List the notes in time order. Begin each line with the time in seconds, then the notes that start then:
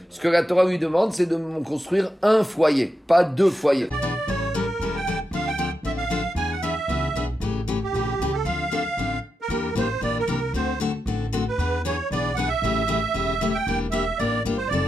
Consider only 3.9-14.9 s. Already playing: B1
3.91 D5
4.02 E3 B3 D4 G#4
4.27 A1 E3 G3 C#4 E4 A4 C#5
4.54 E3 G3 C#4 E4 A4 A#4
4.80 E1 E3 G3 C#4 E4 A4
4.96 G5
5.07 E3 G3 C#4 E4 A4
5.31 D2 D3 F3 C4 D4 A4 F5
5.48 G5
5.58 D3 F3 C4 D4 A4
5.83 A1 D3 F3 C4 D4 A4 E5
5.98 F5
6.10 D3 F3 C4 D4 A4
6.35 E2 E3 B3 D4 G#4 G#5
6.52 F#5
6.62 E3 B3 D4 G#4 E5
6.88 C#2 E3 B3 D4 G#4
7.14 B1 E3 B3 D4 G#4
7.40 A1 C#3 E3 A3 C#4 G4
7.68 C#3 E3 A3 C#4 G4
7.83 G4
7.93 A#1 C#3 E3 A3 C#4 G4
8.19 C#2 C#3 E3 A3 C#4 G4
8.33 A4
8.45 D2 D3 F3 C4 D4 A4 F5
8.72 D3 F3 C4 D4 A4
8.97 A1 D3 F3 C4 D4 A4
9.41 A#4
9.48 E2 E3 A#3 D4 G4
9.75 A1 E3 A#3 D4 G4 C5
10.01 A#1 E3 A#3 D4 G4 D5
10.19 A#4
10.28 C2 E3 A#3 D4 G4
10.53 D2 D3 A3 C4 F#4 A4 C5
10.80 D3 A3 C4 F#4 A4
11.06 A1 D3 A3 C4 F#4 A4
11.33 D3 A3 C4 F#4 A4
11.48 B4
11.58 E2 E3 B3 D4 G#4
11.85 E3 B3 D4 G#4 C#5
12.11 B1 E3 B3 D4 G#4 D5
12.35 E3 B3 F#5
12.39 D4 G#4
12.48 E5
12.62 A1 C#3 E3 A3 C#4 G4
12.88 C#3 E3 A3 C#4 G4
13.14 E1 C#3 E3 A3 C#4 G4
13.41 C#3 E3 A3 C#4 G4
13.54 G5
13.67 E1 E3 A#3 D4 G4
13.91 E3 A#3 D4 G4 E5
14.18 A1 E3 A#3 D4 G4 D5
14.45 G1 E3 A#3 D4 G4
14.57 C5
14.68 F1 D5
14.72 F3 C4 D#4 A4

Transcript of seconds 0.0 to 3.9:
Ce que la Torah lui demande, c'est de construire un foyer, pas deux foyers.